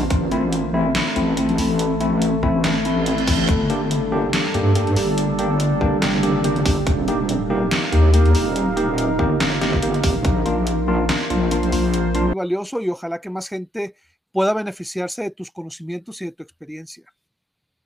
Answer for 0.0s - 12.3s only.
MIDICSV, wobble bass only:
0, 0, Header, 1, 2, 480
1, 0, Start_track
1, 0, Key_signature, -2, "minor"
1, 0, Tempo, 422535
1, 122, Time_signature, 4, 2, 24, 8
1, 14014, End_track
2, 0, Start_track
2, 0, Title_t, "Wobble bass"
2, 0, Program_c, 0, 39
2, 119, Note_on_c, 0, 33, 99
2, 1063, Note_off_c, 0, 33, 0
2, 1320, Note_on_c, 0, 33, 94
2, 1784, Note_off_c, 0, 33, 0
2, 1799, Note_on_c, 0, 33, 94
2, 2743, Note_off_c, 0, 33, 0
2, 2759, Note_on_c, 0, 33, 95
2, 3943, Note_off_c, 0, 33, 0
2, 3959, Note_on_c, 0, 31, 99
2, 4903, Note_off_c, 0, 31, 0
2, 5160, Note_on_c, 0, 43, 96
2, 5624, Note_off_c, 0, 43, 0
2, 5641, Note_on_c, 0, 31, 95
2, 6584, Note_off_c, 0, 31, 0
2, 6601, Note_on_c, 0, 31, 91
2, 7544, Note_off_c, 0, 31, 0
2, 7560, Note_on_c, 0, 31, 96
2, 7784, Note_off_c, 0, 31, 0
2, 7800, Note_on_c, 0, 27, 97
2, 8744, Note_off_c, 0, 27, 0
2, 9000, Note_on_c, 0, 39, 102
2, 9464, Note_off_c, 0, 39, 0
2, 9480, Note_on_c, 0, 27, 93
2, 10424, Note_off_c, 0, 27, 0
2, 10441, Note_on_c, 0, 31, 95
2, 11384, Note_off_c, 0, 31, 0
2, 11400, Note_on_c, 0, 27, 96
2, 11624, Note_off_c, 0, 27, 0
2, 11640, Note_on_c, 0, 34, 100
2, 12584, Note_off_c, 0, 34, 0
2, 12839, Note_on_c, 0, 34, 98
2, 13303, Note_off_c, 0, 34, 0
2, 13319, Note_on_c, 0, 34, 99
2, 14014, Note_off_c, 0, 34, 0
2, 14014, End_track
0, 0, End_of_file